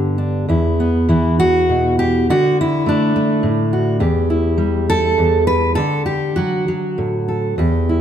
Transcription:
Already playing: G2 D3 B3 D4 G4
0.18 D4
0.48 E2 E4
0.80 B3
1.09 E3 E4
1.40 F#4
1.69 B2
1.99 G4
2.30 D3 F#4
2.61 E4
2.86 A3 D4
3.16 A3
3.43 A2
3.73 F#4
4.00 E2 G4
4.30 E4
4.58 G3
4.90 A4
5.18 E2
5.47 B4
5.75 D3 A4
6.06 G4
6.36 F#3 F#4
6.68 F#3
6.98 A2
7.28 A4
7.58 E2 G4
7.89 E4

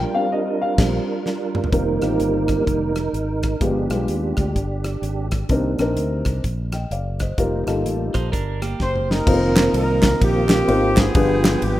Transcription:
Already playing: G3 D4 F4 A#4 G5
0.13 G3 C4 D4 F5
0.32 D#5
0.62 F5
0.78 A#1 G3 C4 D4, kick, snare, crash
1.26 snare
1.55 mid tom
1.64 floor tom
1.72 F1 D#3 G3 A#3 C4 D#4 F4 A#4, kick, closed hi-hat
2.01 A1 C4 D#4 F4 G4, cross-stick, closed hi-hat
2.19 G1, closed hi-hat
2.48 kick, cross-stick, closed hi-hat
2.65 F1 D#3 G3 A#3 D#4 A#4, kick, closed hi-hat
2.96 cross-stick, closed hi-hat
3.13 G#1, closed hi-hat
3.43 kick, cross-stick, closed hi-hat
3.60 G1 G2 F3 G#3 B3 D4 F4 G4, kick, closed hi-hat
3.90 B1 G#3 B3 F4 G4, cross-stick, closed hi-hat
4.08 D#2, closed hi-hat
4.37 D2, kick, cross-stick, closed hi-hat
4.56 G1, kick, closed hi-hat
4.84 cross-stick, closed hi-hat
5.02 G#1, closed hi-hat
5.31 kick, cross-stick, closed hi-hat
5.49 C2 C3 D#3 A#3 C4 D4 D#4 A#4, kick, closed hi-hat
5.79 A#1 C4 D4 D#4 A#4, cross-stick, closed hi-hat
5.96 D2, closed hi-hat
6.25 C2, kick, cross-stick, closed hi-hat
6.44 A#1, kick, closed hi-hat
6.72 D#5 G5, cross-stick, closed hi-hat
6.91 F#1 D5 F5, closed hi-hat
7.20 C5 D#5, kick, cross-stick, closed hi-hat
7.38 F1 G3 A#3 D#4 F4 G4 A#4, kick, closed hi-hat
7.66 G1 D#4 F4 G4 A4, cross-stick, closed hi-hat
7.84 A1, closed hi-hat
8.14 A#1 D#4 C5, kick, cross-stick, closed hi-hat
8.32 G1 D4 A#4, kick, closed hi-hat
8.62 A#3 G4, cross-stick, closed hi-hat
8.80 F#1 C5, kick, snare
8.96 mid tom
9.10 D#4 A#4, snare
9.26 F1 D#3 A#3 C4 D#4 F4 A4 C5, kick, crash
9.32 A#4
9.56 snare, clap, ride
9.73 C2 D#4 A#4, ride
10.02 kick, snare, clap, ride
10.21 A#1 A#3 D#4 G4, kick, ride
10.49 snare, clap, ride
10.67 G#1 C4 D#4 F4 A#4 C5, ride
10.96 B3 F4 G#4, kick, snare, clap, ride
11.14 G1 G2 F3 G3 B3 D4 F4 G#4 B4 G5, kick, ride
11.44 snare, clap, ride
11.62 G#1 G4, ride

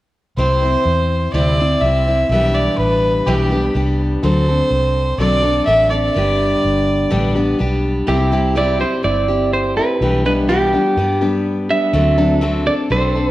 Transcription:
0.37 C2 C3 G3 C4 E4 C5
0.63 C4 E4 C5
0.85 E2
1.33 D2 C3 G3 C4 E4 C5 D5
1.60 C4 E4 C5
1.81 C2 G3 C4 E5
1.85 E4 C5
2.08 C4 E4 C5
2.29 B1 B2 E3 G3 E5
2.34 B3 D4 G4
2.55 D5
2.78 A1 B4
3.26 B1 B2 E3 G3 B3 D4 G4
3.51 G3 B3 D4 G4
3.74 C2 G3 B3 D4 G4
4.23 D2 D3 F#3 C4 D4 A4 C5
4.48 C4 D4 A4
4.71 C2
5.18 B1 D3 F#3 C4 D4 A4 D5
5.42 C4 D4 A4
5.65 A1 F#3 C4 D4 A4 E5
5.90 C4 D4 A4 D5
6.14 G1 G2 D3 G3 B3 D4 G4
6.64 G1
7.10 A1 G2 D3 G3 B3 D4 G4
7.35 G3 B3 D4 G4
7.59 B1 G3 B3 D4 G4
8.07 C2 C3 G3 C4 E4 G4
8.32 C3 G3 C4 E4 G4
8.55 C3 G3 C4 E4 G4 D5
8.80 C4 E4 G4 C5
9.03 G1 G3 C4 E4 G4 D5
9.28 C4 E4 G4
9.53 C5
9.76 C4 E4 G4 B4
10.01 B1 B2 E3 G3 B3 D4 G4
10.25 B2 E3 G3 B3 D4 G4 B4
10.48 B2 E3 G3 B3 D4 G4
10.73 G3 B3 D4 G4
10.97 G2 G3 B3 D4 G4
11.21 G3 B3 D4 G4
11.69 G3 B3 D4 G4 E5
11.93 D2 D3 F#3 C4 D4 A4
12.18 D3 F#3 C4 D4 A4
12.41 D3 F#3 C4 D4 A4
12.66 C4 D4 A4 D5
12.90 B1 F#3 C4 D4 A4 C5
13.15 C4 D4 A4
13.28 B4

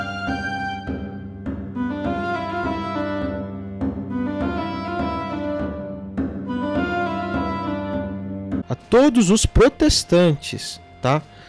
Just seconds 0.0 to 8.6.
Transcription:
Already playing: G2 F6
0.00 F5 F6
0.27 G5 G6, frame drum
0.57 frame drum
0.87 G2, frame drum
1.46 frame drum
1.76 B3 B4
1.89 D4 D5
2.04 F4 F5, frame drum
2.33 E4 E5
2.50 F4 F5
2.63 E4 E5, frame drum
2.95 D4
3.22 frame drum
3.81 frame drum
4.10 B3 B4
4.26 D4 D5
4.41 F4 F5, frame drum
4.56 E4 E5
4.85 F4 F5
4.99 E4 E5, frame drum
5.30 D4 D5
5.59 G2, frame drum
6.17 frame drum
6.46 B3 B4 B5
6.61 D4 D5
6.75 F4 F5, frame drum
7.05 E4 E5
7.17 F5
7.21 F4
7.33 E4 E5, frame drum
7.63 D5
7.67 D4
7.93 frame drum
8.52 frame drum

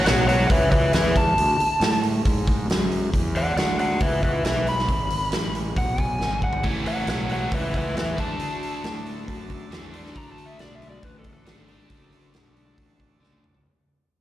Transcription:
0.06 B1 C#5 F#5, snare, open hi-hat
0.28 C#5 F#5, open hi-hat
0.50 C#2 B4 E5, kick, open hi-hat
0.72 B4 E5, kick, open hi-hat
0.93 E2 B4 E5, snare, open hi-hat
1.16 A5, kick, open hi-hat
1.38 D2, open hi-hat
1.60 muted fingered electric bass stroke, open hi-hat
1.80 A2, snare, open hi-hat
2.03 open hi-hat
2.25 G#2, kick, open hi-hat
2.47 kick, open hi-hat
2.68 F#2, snare, open hi-hat
2.92 open hi-hat
3.13 E2, kick, open hi-hat
3.35 D5 F#5, open hi-hat
3.56 D2 D5 F#5, snare, open hi-hat
3.79 D5 F#5, open hi-hat
4.00 C#2 B4 E5, kick, open hi-hat
4.23 B4 E5, kick, open hi-hat
4.44 B1 B4 E5, snare, open hi-hat
4.67 B5, open hi-hat
4.79 snare
4.89 G#1, kick, open hi-hat
5.10 open hi-hat
5.32 A1, snare, open hi-hat
5.55 open hi-hat
5.76 B1 F#5, kick, open hi-hat
5.98 G#5, kick, open hi-hat
6.20 G#1, snare
6.42 F#5, kick
6.53 floor tom
6.62 A1 A2 E3 C#4 E4 A4 C#5, kick, open hi-hat
6.67 A3
6.86 C#5 F#5, open hi-hat
7.07 B1 C#5 F#5, snare, open hi-hat
7.29 C#5 F#5, open hi-hat
7.51 C#2 B4 E5, kick, open hi-hat
7.74 B4 E5, kick, open hi-hat
7.95 E2 B4 E5, snare, open hi-hat
8.17 D3 A3 D4 F#4 A4 D5 A5, kick, open hi-hat
8.39 D2, open hi-hat
8.63 open hi-hat
8.84 A2, snare, open hi-hat
9.06 open hi-hat
9.27 F#2, kick, open hi-hat
9.50 kick, open hi-hat
9.71 E2 D3 A3 D4, snare, open hi-hat
9.93 D3 A3 D4, open hi-hat
10.06 snare
10.16 D2 A#5, kick, open hi-hat
10.32 A5
10.38 open hi-hat
10.46 E5
10.59 B1 D5, snare, open hi-hat
10.75 E5
10.82 open hi-hat
10.90 D5
11.03 A1 B4, kick, open hi-hat
11.19 A4
11.24 kick, open hi-hat
11.33 A4
11.45 G#1 D3 A3 D4, snare, open hi-hat
11.65 D3 D4 F#4 A4 D5, open hi-hat
11.69 A3 D4
11.90 F#1, kick, open hi-hat
12.12 open hi-hat
12.33 B1, snare, open hi-hat
12.57 open hi-hat
12.78 A1, kick, open hi-hat
13.00 kick, open hi-hat
13.20 C#2 D3 A3 D4, snare
13.33 high tom
13.44 mid tom
13.54 floor tom

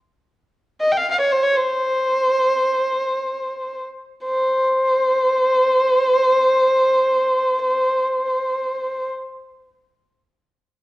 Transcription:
0.81 D#5
0.92 G5
0.97 F5
1.11 F5
1.21 C#5
1.32 C5
1.43 C#5
1.57 C5
4.25 C5

